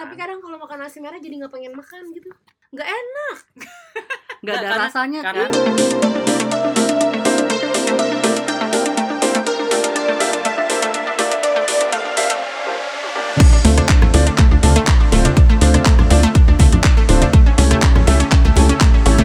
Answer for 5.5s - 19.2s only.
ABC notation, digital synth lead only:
X:1
M:4/4
L:1/8
Q:1/4=122
K:Dm
V:1 name="Digital synth lead"
c2 d2 e4 | c2 e2 g4 | B2 d2 e4 | d2 f2 z4 |
z8 | z8 | z8 |]